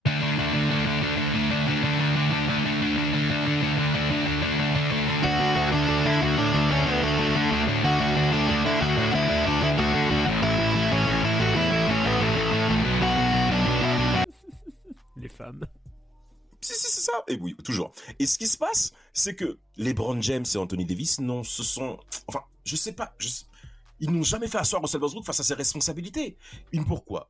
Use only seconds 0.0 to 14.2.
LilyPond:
<<
  \new Staff \with { instrumentName = "Lead electric guitar" } { \time 4/4 \key d \major \tempo 4 = 185 r1 | r1 | r1 | r1 |
<fis' fis''>4. <d' d''>4 <e' e''>8 <fis' fis''>8 <d' d''>8~ | <d' d''>8 <cis' cis''>8 <b b'>8 <a a'>2 r8 | <fis' fis''>4. <d' d''>4 <e' e''>8 <fis' fis''>4 | <e' e''>4 <d' d''>8 <e' e''>8 <fis' fis''>4. r8 |
<e' e''>4. <cis' cis''>4 <e' e''>8 <fis' fis''>8 <e' e''>8~ | <e' e''>8 <cis' cis''>8 <b b'>8 <a a'>2 r8 | <fis' fis''>4. <d' d''>4 <e' e''>16 <d' d''>8. <fis' fis''>8 | }
  \new Staff \with { instrumentName = "Distorted electric guitar" } { \time 4/4 \key d \major <d a d'>8 <d a d'>8 <d a d'>8 <d a d'>8 <d a d'>8 <d a d'>8 <d a d'>8 <d a d'>8 | <d a d'>8 <d a d'>8 <d a d'>8 <d a d'>8 <d a d'>8 <d a d'>8 <d a d'>8 <d a d'>8 | <d a d'>8 <d a d'>8 <d a d'>8 <d a d'>8 <d a d'>8 <d a d'>8 <d a d'>8 <d a d'>8 | <d a d'>8 <d a d'>8 <d a d'>8 <d a d'>8 <d a d'>8 <d a d'>8 <d a d'>8 <d a d'>8 |
<d a d'>8 <d a d'>8 <d a d'>8 <d a d'>8 <d a d'>8 <d a d'>8 <d a d'>8 <d a d'>8 | <d a d'>8 <d a d'>8 <d a d'>8 <d a d'>8 <d a d'>8 <d a d'>8 <d a d'>8 <d a d'>8 | <d a d'>8 <d a d'>8 <d a d'>8 <d a d'>8 <d a d'>8 <d a d'>8 <d a d'>8 <d a d'>8 | <d a d'>8 <d a d'>8 <d a d'>8 <d a d'>8 <d a d'>8 <d a d'>8 <d a d'>8 <a, e a>8 |
<a, e a>8 <a, e a>8 <a, e a>8 <a, e a>8 <a, e a>8 <a, e a>8 <a, e a>8 <a, e a>8 | <a, e a>8 <a, e a>8 <a, e a>8 <a, e a>8 <a, e a>8 <a, e a>8 <a, e a>8 <b, fis b>8 | <b, fis b>8 <b, fis b>8 <b, fis b>8 <b, fis b>8 <b, fis b>8 <b, fis b>8 <b, fis b>8 <b, fis b>8 | }
  \new Staff \with { instrumentName = "Picked electric bass" } { \clef bass \time 4/4 \key d \major r1 | r1 | r1 | r1 |
d,8 d,8 d,8 d,8 d,8 d8 d,8 a,8 | d,8 d,8 d,8 d,8 d,8 d8 d,8 a,8 | d,8 d,8 d,8 d,8 d,8 d8 d,8 a,8 | d,8 d,8 d,8 d,8 d,8 d8 d,8 a,,8 |
a,,8 a,,8 a,,8 a,,8 a,,8 a,8 a,,8 e,8 | a,,8 a,,8 a,,8 a,,8 a,,8 a,8 bes,,8 b,,8 | b,,8 b,,8 b,,8 b,,8 b,,8 b,8 b,,8 fis,8 | }
>>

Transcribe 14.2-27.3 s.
Les femmes. Si, si, c'est ça. Et oui, toujours. Et ce qui se passe, c'est que LeBron James et Anthony Davis, non, ce sont, enfin, je sais pas, je sais- Ils n'ont jamais fait asseoir Russell face à ses responsabilités. Une pourquoi?